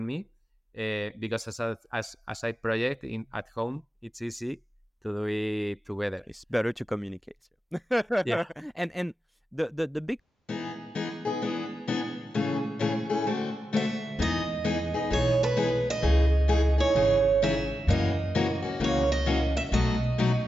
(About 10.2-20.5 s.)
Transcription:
10.49 10.71 E3 soft
10.49 10.71 B3 medium
10.49 10.71 D#4 medium
10.49 10.71 G#4 medium
10.95 11.07 E3 medium
10.95 11.07 B3 medium
10.95 11.07 D#4 medium
10.95 11.07 G#4 medium
11.25 11.41 B3 soft
11.25 11.42 D#4 soft
11.25 11.41 G#4 soft
11.42 11.63 E3 medium
11.42 11.64 B3 medium
11.42 11.64 D4 medium
11.42 11.64 G#4 medium
11.88 11.99 E3 medium
11.88 12.00 B3 medium
11.88 12.00 D4 medium
11.88 12.00 G#4 medium
12.34 12.56 A2 medium
12.34 12.56 C#3 medium
12.34 12.56 E3 medium
12.34 12.56 A3 medium
12.34 12.56 C#4 medium
12.34 12.56 G#4 medium
12.79 12.91 A2 medium
12.79 12.92 C#3 medium
12.79 12.92 E3 medium
12.79 12.92 A3 medium
12.79 12.92 C#4 medium
12.79 12.92 G#4 medium
13.10 13.26 E3 soft
13.10 13.26 A3 soft
13.10 13.26 C#4 soft
13.10 13.26 G#4 medium
13.26 13.48 D3 medium
13.26 13.48 A3 medium
13.26 13.48 C4 medium
13.26 13.49 F#4 medium
13.26 13.49 A4 medium
13.73 13.84 D3 medium
13.73 13.84 A3 medium
13.73 13.85 C4 medium
13.73 13.85 F#4 medium
13.73 13.85 A4 medium
13.73 14.18 E5 medium
14.19 14.93 E2 medium
14.19 14.41 E3 medium
14.19 14.41 B3 medium
14.19 14.41 D#4 medium
14.19 14.41 G#4 medium
14.19 15.09 D#5 loud
14.64 14.76 E3 medium
14.64 14.76 B3 medium
14.64 14.77 D#4 medium
14.64 14.77 G#4 medium
14.94 15.10 B3 soft
14.94 15.10 D#4 soft
14.94 15.10 G#4 medium
15.10 15.85 B1 medium
15.10 15.33 E3 medium
15.10 15.33 B3 medium
15.10 15.33 D#4 medium
15.10 15.33 G#4 medium
15.10 15.43 C#5 medium
15.43 15.45 A4 medium
15.43 15.90 B4 medium
15.57 15.69 E3 medium
15.57 15.69 B3 medium
15.57 15.69 D#4 medium
15.57 15.69 G#4 medium
15.90 16.76 D#5 medium
16.02 16.77 C#2 medium
16.02 16.24 C#3 medium
16.02 16.25 E3 medium
16.02 16.25 D#4 medium
16.02 16.25 G#4 medium
16.48 16.60 C#3 medium
16.48 16.61 E3 medium
16.48 16.61 D#4 medium
16.48 16.61 G#4 medium
16.78 16.94 E3 soft
16.78 16.95 D#4 soft
16.78 16.95 G#4 medium
16.78 17.43 C#5 medium
16.95 17.69 G#1 medium
16.95 17.17 C#3 medium
16.95 17.17 E3 medium
16.95 17.18 D#4 medium
16.95 17.18 G#4 medium
17.42 17.53 C#3 medium
17.42 17.54 E3 medium
17.42 17.54 D#4 medium
17.42 17.54 G#4 medium
17.42 17.86 E5 medium
17.87 18.61 F#2 medium
17.87 18.10 C#3 medium
17.87 18.10 E3 medium
17.87 18.10 A#3 medium
17.87 18.10 C#4 medium
17.87 18.10 F#4 medium
17.87 18.61 D#5 medium
18.35 18.46 C#3 medium
18.35 18.46 E3 medium
18.35 18.46 A#3 medium
18.35 18.46 C#4 medium
18.35 18.46 F#4 medium
18.62 18.79 A#3 soft
18.62 18.80 C#4 soft
18.62 18.79 F#4 medium
18.80 19.54 C#2 medium
18.80 19.02 C#3 medium
18.80 19.02 E3 medium
18.80 19.02 A#3 medium
18.80 19.02 C#4 medium
18.80 19.02 F#4 medium
18.84 19.11 C#5 medium
19.12 19.56 D#5 medium
19.26 19.38 C#3 medium
19.26 19.38 E3 medium
19.26 19.38 A#3 medium
19.26 19.38 C#4 medium
19.26 19.38 F#4 medium
19.57 19.62 E5 medium
19.72 20.46 B1 medium
19.72 19.94 B2 medium
19.72 19.94 F#3 medium
19.72 19.94 A3 medium
19.72 19.94 D#4 medium
19.72 19.94 F#4 medium
19.72 20.45 D#5 medium
20.18 20.30 B2 medium
20.18 20.30 F#3 medium
20.18 20.30 A3 medium
20.18 20.31 D#4 medium
20.18 20.31 F#4 medium

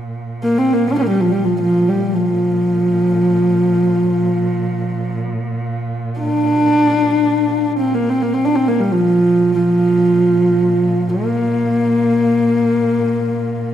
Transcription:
0.00 0.81 A#2 medium
0.43 0.60 A#3 medium
0.58 0.75 C4 medium
0.73 0.89 A#3 medium
0.82 7.74 A#2 medium
0.87 0.98 D4 medium
0.98 1.08 A#3 medium
1.09 1.22 G3 medium
1.20 1.33 F3 medium
1.31 1.46 G3 medium
1.44 1.60 F3 medium
1.61 1.90 F3 medium
1.89 2.15 G3 medium
2.14 5.19 F3 medium
6.19 7.73 D4 medium
7.75 13.73 A#2 medium
7.75 7.96 C4 medium
7.94 8.11 A#3 medium
8.10 8.24 C4 medium
8.22 8.35 A#3 medium
8.34 8.46 C4 medium
8.44 8.57 D4 medium
8.56 8.69 C4 medium
8.68 8.82 A#3 medium
8.80 8.94 G3 medium
8.92 9.54 F3 medium
9.55 11.11 F3 medium
11.09 13.73 A#3 medium

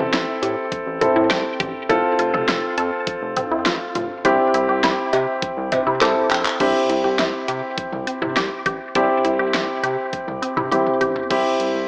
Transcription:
0.00 0.12 A1 loud
0.00 0.98 C4 medium
0.00 0.98 E4 medium
0.00 0.11 G4 medium
0.00 0.98 A4 medium
0.13 0.26 A1 loud
0.13 0.39 E4 medium
0.13 snare loud
0.13 closed hi-hat medium
0.42 0.56 A2 loud
0.42 0.69 G4 medium
0.42 closed hi-hat medium
0.72 kick loud
0.72 closed hi-hat medium
0.87 1.00 A1 loud
1.01 1.88 C4 medium
1.01 1.14 C4 medium
1.01 1.89 E4 medium
1.01 1.88 A4 medium
1.01 closed hi-hat medium
1.01 mid tom medium
1.16 1.29 A2 loud
1.16 1.29 E4 medium
1.30 1.44 C2 loud
1.30 1.57 G4 medium
1.30 snare loud
1.30 closed hi-hat medium
1.60 1.73 A1 loud
1.60 1.86 G4 medium
1.60 kick loud
1.60 closed hi-hat medium
1.60 mid tom loud
1.89 2.03 F1 loud
1.89 4.21 C4 medium
1.89 2.16 E4 loud
1.89 4.21 F4 medium
1.89 4.21 A4 medium
1.89 kick loud
1.89 closed hi-hat medium
2.19 2.32 F1 loud
2.19 2.32 F4 medium
2.19 closed hi-hat medium
2.33 2.47 F1 loud
2.33 2.47 A4 medium
2.33 mid tom loud
2.48 2.62 F1 loud
2.48 2.75 F4 medium
2.48 snare loud
2.48 closed hi-hat medium
2.78 2.91 F2 loud
2.78 3.04 A4 medium
2.78 closed hi-hat medium
3.07 kick loud
3.07 closed hi-hat medium
3.22 3.35 F1 loud
3.37 3.50 C4 medium
3.37 closed hi-hat medium
3.37 mid tom medium
3.51 3.64 F2 medium
3.51 3.64 E4 medium
3.66 3.79 A1 loud
3.66 3.92 F4 medium
3.66 snare loud
3.66 closed hi-hat medium
3.95 4.09 F1 loud
3.95 4.22 F4 medium
3.95 closed hi-hat medium
3.95 mid tom medium
4.25 4.38 C2 loud
4.25 5.98 C4 medium
4.25 4.51 D4 loud
4.25 5.98 E4 medium
4.25 5.98 G4 medium
4.25 kick loud
4.25 closed hi-hat medium
4.54 4.68 C2 loud
4.54 4.67 E4 medium
4.54 closed hi-hat medium
4.69 4.82 C2 loud
4.69 4.82 G4 medium
4.84 4.97 C2 loud
4.84 5.10 E4 medium
4.84 snare loud
4.84 closed hi-hat medium
5.13 5.26 C3 loud
5.13 5.39 G4 medium
5.13 closed hi-hat medium
5.13 cowbell medium
5.42 kick loud
5.42 closed hi-hat medium
5.57 5.71 C2 loud
5.72 5.85 C4 medium
5.72 closed hi-hat medium
5.72 mid tom medium
5.72 cowbell medium
5.87 6.00 C3 loud
5.87 6.00 E4 medium
6.01 6.15 C2 medium
6.01 6.59 C4 medium
6.01 6.59 E4 medium
6.01 6.28 G4 medium
6.01 6.60 A4 medium
6.01 clap medium
6.01 closed hi-hat medium
6.31 6.44 A#1 loud
6.31 6.57 G4 medium
6.31 clap loud
6.31 closed hi-hat medium
6.46 clap medium
6.60 6.73 C2 loud
6.60 8.91 C4 medium
6.60 6.86 D4 medium
6.60 8.92 E4 medium
6.60 8.91 G4 medium
6.60 kick loud
6.60 closed hi-hat medium
6.60 crash medium
6.89 7.03 C2 loud
6.89 7.03 E4 medium
6.89 closed hi-hat medium
7.04 7.18 C2 loud
7.04 7.17 G4 medium
7.19 7.32 C2 medium
7.19 7.45 E4 medium
7.19 snare loud
7.19 closed hi-hat medium
7.48 7.62 C3 loud
7.48 7.75 G4 medium
7.48 closed hi-hat medium
7.78 kick loud
7.78 closed hi-hat medium
7.93 8.06 C2 loud
7.93 mid tom medium
8.07 8.20 C4 medium
8.07 closed hi-hat medium
8.22 8.35 C3 medium
8.22 8.35 E4 medium
8.22 mid tom loud
8.36 8.50 C2 loud
8.36 8.63 G4 medium
8.36 snare loud
8.36 closed hi-hat medium
8.66 8.79 A1 medium
8.66 8.92 G4 medium
8.66 kick loud
8.66 closed hi-hat medium
8.95 9.09 C2 loud
8.95 10.68 C4 medium
8.95 9.22 D4 loud
8.95 10.68 E4 medium
8.95 10.68 G4 medium
8.95 kick loud
8.95 closed hi-hat medium
9.24 9.38 C2 loud
9.24 9.38 E4 medium
9.24 closed hi-hat medium
9.39 9.53 C2 loud
9.39 9.53 G4 medium
9.54 9.67 C2 loud
9.54 9.81 E4 medium
9.54 snare loud
9.54 closed hi-hat medium
9.83 9.97 C3 loud
9.83 10.10 G4 medium
9.83 closed hi-hat medium
10.13 kick medium
10.13 closed hi-hat medium
10.27 10.41 C2 medium
10.27 mid tom medium
10.42 10.55 C4 medium
10.42 closed hi-hat medium
10.57 10.70 C3 medium
10.57 10.70 E4 medium
10.57 mid tom loud
10.72 10.85 C2 medium
10.72 11.29 C4 medium
10.72 11.29 E4 medium
10.72 10.98 G4 medium
10.72 11.29 G4 medium
10.72 closed hi-hat medium
10.72 high tom medium
10.87 mid tom medium
11.01 11.14 A1 medium
11.01 11.27 G4 medium
11.01 closed hi-hat medium
11.01 mid tom medium
11.16 floor tom medium
11.30 11.44 C2 loud
11.30 11.87 C4 medium
11.30 11.87 E4 medium
11.30 11.87 G4 medium
11.30 kick loud
11.30 closed hi-hat medium
11.30 crash medium
11.60 11.73 C2 loud
11.60 closed hi-hat medium
11.74 11.87 C2 loud

